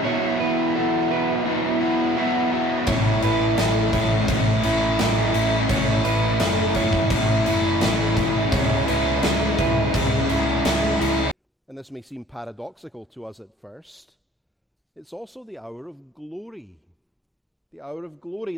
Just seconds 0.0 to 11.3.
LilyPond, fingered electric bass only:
\new Staff \with { instrumentName = "Fingered electric bass" } { \clef bass \time 4/4 \key a \major \tempo 4 = 85 r1 | a,,8 a,,8 a,,8 a,,8 a,,8 a,,8 a,,8 a,,8 | a,,8 a,,8 fis,,4 a,,8 fis,,8 a,,4 | cis,8 cis,8 cis,8 cis,8 cis,8 cis,8 cis,8 cis,8 | }